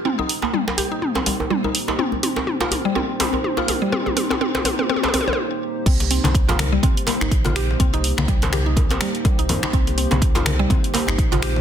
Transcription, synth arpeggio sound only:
X:1
M:4/4
L:1/16
Q:"Swing 16ths" 1/4=124
K:Cm
V:1 name="Synth arpeggio sound"
C E z B, G, z G E z C G, z G, E z E | C z C C z F z G, C z C C z F z G, | C z C C C z C C C z C z4 z | C z C C z F z G, C z B, E z F G z |
C E z B, G, z G E z C G, z G, E z E | C z C C z F z G, C z B, E z F G z |]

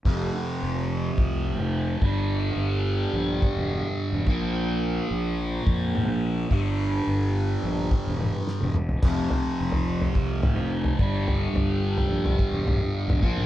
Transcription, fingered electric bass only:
X:1
M:4/4
L:1/16
Q:1/4=107
K:Gdor
V:1 name="Fingered electric bass" clef=bass
F,,,2 z2 F,,,4 C,,3 F,,,3 G,,,2- | G,,,2 G,,,4 B,,,2 z E,,,2 z2 E,,, B,,,2- | B,,,4 B,,,4 F,,3 B,,,3 G,,,2- | G,,,2 G,,,4 B,,,2 z E,,,2 z2 E,,,3 |
F,,,2 z2 F,,,4 C,,3 F,,,3 G,,,2- | G,,,2 G,,,4 B,,,2 z E,,,2 z2 E,,, B,,,2 |]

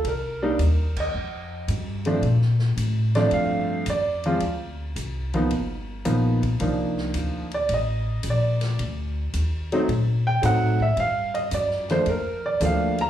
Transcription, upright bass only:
X:1
M:4/4
L:1/8
Q:"Swing" 1/4=110
K:Gm
V:1 name="Upright bass" clef=bass
C,,2 E,,2 F,,2 G,,2 | B,,2 A,,2 G,,2 F,,2 | D,,2 C,,2 G,,,2 ^A,,,2 | C,,2 D,,2 A,,,2 B,,,2 |
D,,2 E,,2 B,,2 A,,2 | G,,2 ^F,,2 =F,,2 D,,2 |]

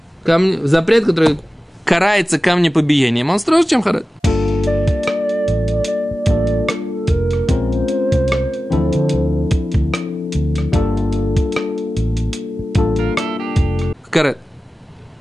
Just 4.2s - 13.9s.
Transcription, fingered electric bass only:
X:1
M:4/4
L:1/16
Q:"Swing 16ths" 1/4=74
K:Gdor
V:1 name="Fingered electric bass" clef=bass
G,,,4 z2 A,,,2 z2 A,,,2 z2 F,,,2 | B,,,2 z C,,2 z D,, D, D,,2 z D,, z2 D,,2 | G,,,4 z2 A,,,2 z2 A,,,2 z2 F,,,2 |]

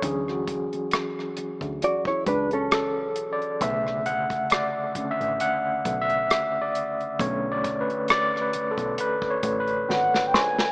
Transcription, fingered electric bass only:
X:1
M:4/4
L:1/16
Q:"Swing 16ths" 1/4=67
K:Bdor
V:1 name="Fingered electric bass" clef=bass
D,,3 z4 D,, z2 C,,4 B,,,2 | B,,,3 z4 A,,, z2 B,,,2 z4 | B,,,3 z4 B,,, z2 A,,,2 G,,,2 ^A,,, z |]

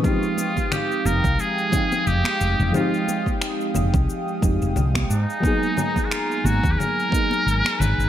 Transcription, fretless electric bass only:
X:1
M:4/4
L:1/16
Q:"Swing 16ths" 1/4=89
K:Fm
V:1 name="Fretless electric bass" clef=bass
z6 F,,, C,, z4 F,,, z F,,, F,,, | z6 F,,, C,, z2 F,,, F,,, C,,2 A,, z | z6 A,,, E,, z4 A,,, z A,,, A,,, |]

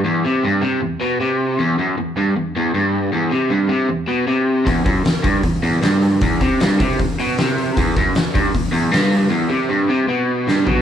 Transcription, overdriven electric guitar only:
X:1
M:4/4
L:1/8
Q:1/4=155
K:Em
V:1 name="Overdriven electric guitar" clef=bass
E,, C, G,, C, E,, B,, C,2 | E,, F,, E,, G,, E,, E,, G,,2 | E,, C, G,, C, E,, B,, C,2 | E,, F,, E,, G,, E,, E,, G,,2 |
E,, C, G,, C, E,, B,, C,2 | E,, F,, E,, G,, E,, E,, G,,2 | E,, C, G,, C, B,,2 G,, B,, |]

